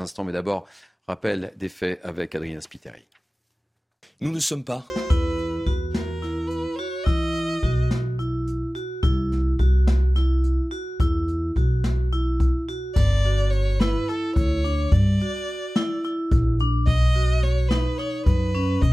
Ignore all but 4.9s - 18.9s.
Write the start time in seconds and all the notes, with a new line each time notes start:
Already playing: F#4 C5
4.96 snare
5.10 E2 E4 B4, kick, closed hi-hat
5.38 closed hi-hat
5.66 E2 F#4, kick, closed hi-hat
5.93 A#4, snare, closed hi-hat
6.22 E4, snare, closed hi-hat
6.47 B4, closed hi-hat
6.76 F#4 C#5, closed hi-hat
7.03 E3 E4 D#5, kick, closed hi-hat
7.35 closed hi-hat
7.63 B1 F#4, kick, closed hi-hat
7.91 snare, closed hi-hat
8.19 E4, closed hi-hat
8.47 closed hi-hat
8.75 F#4, closed hi-hat
9.03 C2 E4, kick, closed hi-hat
9.32 snare, closed hi-hat
9.59 C2 F#4, kick, closed hi-hat
9.87 snare, closed hi-hat
10.16 E4, snare, closed hi-hat
10.44 closed hi-hat
10.71 F#4, closed hi-hat
11.00 E2 E4, kick, closed hi-hat
11.28 closed hi-hat
11.56 B1 F#4, kick, closed hi-hat
11.84 snare, closed hi-hat
12.12 E4, closed hi-hat
12.40 kick, closed hi-hat
12.69 F#4, closed hi-hat
12.95 G1 D5, kick, crash
13.24 F#4, closed hi-hat
13.50 C#5, closed hi-hat
13.79 E4 B4, snare, closed hi-hat
14.09 E4 A4, closed hi-hat
14.36 D2 C#5, kick, closed hi-hat
14.64 D4, closed hi-hat
14.91 G2 D5, kick, closed hi-hat
15.20 F#4, closed hi-hat
15.48 closed hi-hat
15.76 E4, snare, closed hi-hat
16.04 E4, closed hi-hat
16.32 A#1, kick, closed hi-hat
16.59 D4, closed hi-hat
16.87 B1 D#5, kick, closed hi-hat
17.15 F#4, closed hi-hat
17.43 C#5, snare, closed hi-hat
17.69 D#4 B4, snare, closed hi-hat
17.98 D#4 C#5, closed hi-hat
18.26 F#2 B4, kick, closed hi-hat
18.54 C#4, closed hi-hat
18.81 B2 D#5, kick, closed hi-hat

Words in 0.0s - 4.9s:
instants, mais d'abord Rappel des faits avec Adrien Spiteri. Nous ne sommes pas